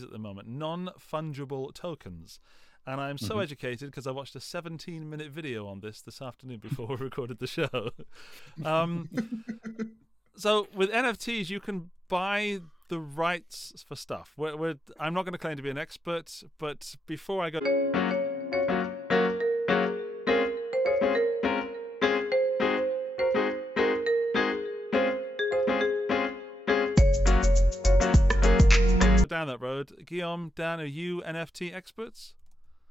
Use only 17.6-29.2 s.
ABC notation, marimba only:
X:1
M:4/4
L:1/16
Q:"Swing 16ths" 1/4=103
K:Db
V:1 name="Marimba"
d z2 d z2 d z3 B z B z A z | z2 B z2 c d z B3 z3 A z | c z2 c z2 c z3 B z B z A z | z2 c z2 A c z A3 z3 A z |
d z2 d z2 d z3 B z B z A z |]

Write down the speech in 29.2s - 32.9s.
down that road, Guillaume, Dan, are you NFT experts?